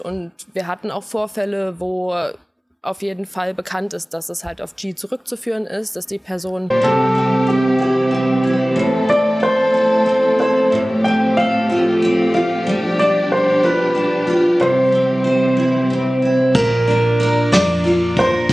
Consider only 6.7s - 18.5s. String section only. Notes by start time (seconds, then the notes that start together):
Already playing: G3 G4
6.82 E3 C4
8.75 A3 A4
10.71 A2 F3 G4
12.67 B2 D4
14.59 E3 G3 C4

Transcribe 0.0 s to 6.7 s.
Und wir hatten auch Vorfälle, wo auf jeden Fall bekannt ist, dass es halt auf G zurückzuführen ist, dass die Person